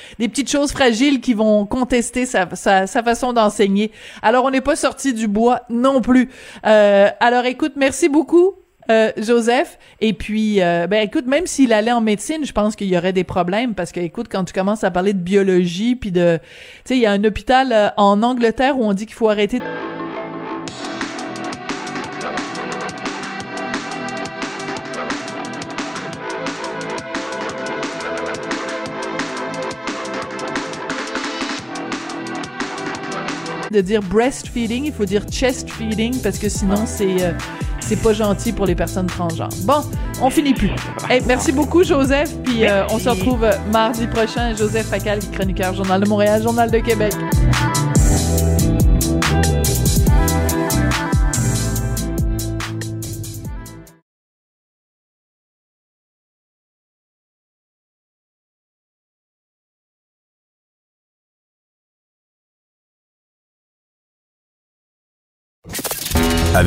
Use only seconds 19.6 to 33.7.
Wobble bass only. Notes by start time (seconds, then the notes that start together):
Already playing: A1
20.68 E1
21.70 G1
22.21 D2
22.38 E1
22.55 B1
22.89 E1
23.06 G1
23.40 E1
24.43 G1
24.94 D2
25.11 E1
25.28 E1
25.62 E1
26.13 A1
27.15 C2
27.66 G1
27.83 A1
28.01 E2
28.35 A1
28.52 C2
28.86 A1
29.88 C2
30.39 G1
30.56 A1
30.73 A1
31.59 E1
32.61 G1
33.12 D2
33.29 E1
33.46 B1